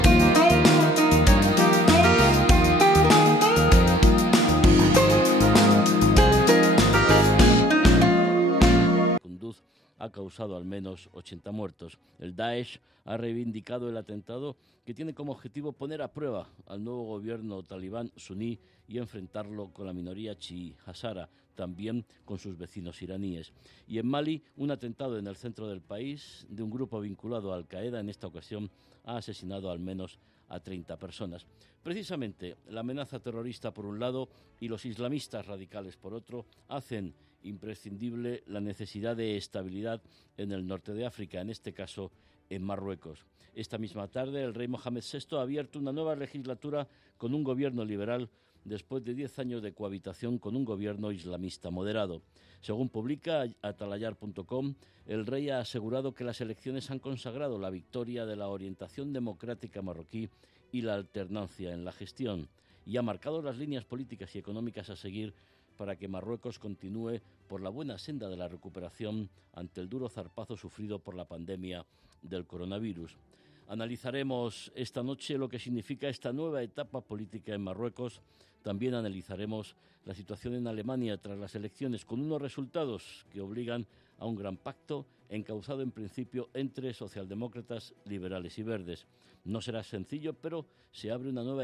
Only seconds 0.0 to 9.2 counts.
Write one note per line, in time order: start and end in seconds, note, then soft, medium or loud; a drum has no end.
0.00 1.25 D#3 medium
0.00 4.59 A#4 medium
0.00 7.35 F5 medium
0.00 closed hi-hat medium
0.04 0.27 D#2 loud
0.04 0.96 F3 medium
0.04 0.97 G3 medium
0.04 0.97 A#3 medium
0.04 1.26 A#3 medium
0.04 0.97 D#4 medium
0.04 1.28 D#4 medium
0.04 0.11 E4 medium
0.04 0.34 F4 medium
0.04 4.60 G5 medium
0.04 7.36 D#6 medium
0.04 kick loud
0.12 1.00 F4 medium
0.20 0.32 A#3 medium
0.20 0.32 D#4 medium
0.20 0.32 G4 medium
0.20 closed hi-hat medium
0.35 0.84 F4 medium
0.35 closed hi-hat medium
0.50 0.62 D#2 loud
0.50 0.94 F4 medium
0.50 0.94 G4 medium
0.50 0.94 A#4 medium
0.50 closed hi-hat medium
0.65 0.89 D#3 loud
0.65 snare loud
0.65 tambourine medium
0.81 0.97 D#4 medium
0.81 closed hi-hat soft
0.96 1.88 D#4 medium
0.96 closed hi-hat medium
1.11 1.23 D#2 medium
1.11 closed hi-hat medium
1.26 1.50 G2 loud
1.26 2.47 D#3 medium
1.26 2.19 A#3 medium
1.26 2.17 D#4 medium
1.26 1.39 G4 medium
1.26 1.39 A#4 medium
1.26 1.39 C#5 medium
1.26 kick medium
1.26 closed hi-hat medium
1.42 closed hi-hat medium
1.57 2.27 F3 medium
1.57 2.27 G3 medium
1.57 1.82 A#3 medium
1.57 2.27 A#3 medium
1.57 1.82 D#4 loud
1.57 2.27 D#4 medium
1.57 2.27 F4 medium
1.57 1.82 G4 loud
1.57 closed hi-hat medium
1.73 closed hi-hat medium
1.88 2.11 F2 loud
1.88 2.49 F4 medium
1.88 snare loud
1.88 tambourine medium
2.03 2.28 F4 loud
2.03 2.28 G4 loud
2.03 2.28 A#4 loud
2.03 closed hi-hat medium
2.17 2.42 C#2 loud
2.17 2.49 A#3 soft
2.17 2.49 D#4 medium
2.17 open hi-hat medium
2.34 closed hi-hat soft
2.48 2.72 D#2 loud
2.48 3.71 D#3 medium
2.48 3.41 D#3 medium
2.48 3.41 F3 medium
2.48 3.42 A#3 medium
2.48 3.72 A#3 medium
2.48 3.42 D#4 medium
2.48 2.80 F4 medium
2.48 3.42 G5 medium
2.48 kick loud
2.48 closed hi-hat medium
2.52 3.74 D#4 medium
2.64 closed hi-hat medium
2.80 3.04 G4 medium
2.80 closed hi-hat medium
2.95 3.07 D#2 loud
2.95 closed hi-hat medium
3.04 3.10 A#4 medium
3.10 3.34 D#3 loud
3.10 3.39 G#4 medium
3.10 snare loud
3.10 tambourine medium
3.26 closed hi-hat soft
3.41 4.29 A#4 medium
3.41 closed hi-hat medium
3.56 3.68 D#2 medium
3.56 closed hi-hat medium
3.71 3.95 F2 loud
3.71 4.65 D#3 medium
3.71 4.63 A#3 medium
3.71 7.24 D#4 medium
3.71 kick medium
3.71 closed hi-hat medium
3.87 closed hi-hat medium
4.02 4.62 F3 medium
4.02 4.64 G3 medium
4.02 4.64 A#3 medium
4.02 4.63 D#4 medium
4.02 4.63 F4 medium
4.02 kick medium
4.02 closed hi-hat medium
4.18 closed hi-hat medium
4.33 snare loud
4.33 tambourine medium
4.48 4.60 D#2 medium
4.48 closed hi-hat medium
4.63 4.75 G#1 loud
4.63 4.95 D#3 medium
4.63 5.61 F3 loud
4.63 4.94 G#3 medium
4.63 5.62 G#3 medium
4.63 5.62 C4 medium
4.63 5.62 D#4 medium
4.63 5.62 F4 loud
4.63 7.37 C5 medium
4.63 9.18 D#5 medium
4.63 kick loud
4.63 crash medium
4.79 4.90 G1 loud
4.79 closed hi-hat soft
4.94 5.17 G#1 loud
4.94 6.15 G#2 medium
4.94 6.17 D#3 medium
4.94 6.14 C5 loud
4.94 closed hi-hat loud
4.98 6.19 G#3 medium
5.09 5.22 D#4 medium
5.09 5.22 F4 medium
5.09 5.22 G#4 medium
5.09 closed hi-hat medium
5.25 closed hi-hat medium
5.40 5.52 G#1 loud
5.40 5.83 D#4 medium
5.40 5.83 F4 medium
5.40 5.83 A#4 medium
5.40 closed hi-hat medium
5.55 5.79 G#2 loud
5.55 snare loud
5.55 tambourine medium
5.71 closed hi-hat soft
5.86 closed hi-hat medium
6.01 6.13 G#1 medium
6.01 closed hi-hat medium
6.16 6.40 C2 loud
6.16 7.08 G#2 medium
6.16 7.09 D#3 medium
6.16 7.07 G#3 medium
6.16 6.29 F4 medium
6.16 6.29 G#4 medium
6.16 6.48 G#4 loud
6.16 6.29 C5 medium
6.16 kick medium
6.16 closed hi-hat medium
6.32 closed hi-hat medium
6.47 7.16 F3 medium
6.47 7.17 G#3 medium
6.47 7.17 C4 medium
6.47 6.72 D#4 medium
6.47 7.17 D#4 medium
6.47 6.72 F4 medium
6.47 7.17 F4 medium
6.47 6.72 G#4 loud
6.47 7.05 A#4 loud
6.47 closed hi-hat medium
6.63 closed hi-hat medium
6.78 7.01 G#1 medium
6.78 snare loud
6.78 tambourine medium
6.93 7.18 D#4 loud
6.93 7.18 G4 loud
6.93 7.18 A#4 loud
6.93 closed hi-hat medium
7.07 7.39 G#1 medium
7.07 7.40 D#3 soft
7.07 7.39 G#3 medium
7.07 7.39 G#4 medium
7.07 open hi-hat medium
7.24 closed hi-hat soft
7.38 7.60 A#1 loud
7.38 7.59 A#2 medium
7.38 7.60 F3 loud
7.38 7.60 G#3 loud
7.38 7.60 A#3 loud
7.38 7.61 A#3 loud
7.38 7.60 C#4 loud
7.38 7.60 F4 loud
7.38 7.68 G#4 medium
7.38 9.18 A#4 medium
7.38 9.18 F5 medium
7.38 9.18 C#6 medium
7.38 kick loud
7.38 snare loud
7.38 crash medium
7.70 7.99 D#4 medium
7.83 8.06 A#1 loud
7.83 8.05 A#2 loud
7.83 8.06 F3 loud
7.83 8.06 G#3 loud
7.83 8.06 A#3 loud
7.83 8.06 C#4 loud
7.83 8.06 F4 loud
7.83 kick loud
7.83 snare loud
7.88 8.07 A#3 loud
8.01 8.58 F4 medium
8.61 8.83 A#1 loud
8.61 8.82 A#2 loud
8.61 8.82 F3 loud
8.61 8.83 F3 loud
8.61 8.82 G#3 loud
8.61 8.82 A#3 loud
8.61 8.83 A#3 loud
8.61 8.82 C#4 loud
8.61 8.83 F4 loud
8.61 9.18 F4 medium
8.61 kick loud
8.61 snare loud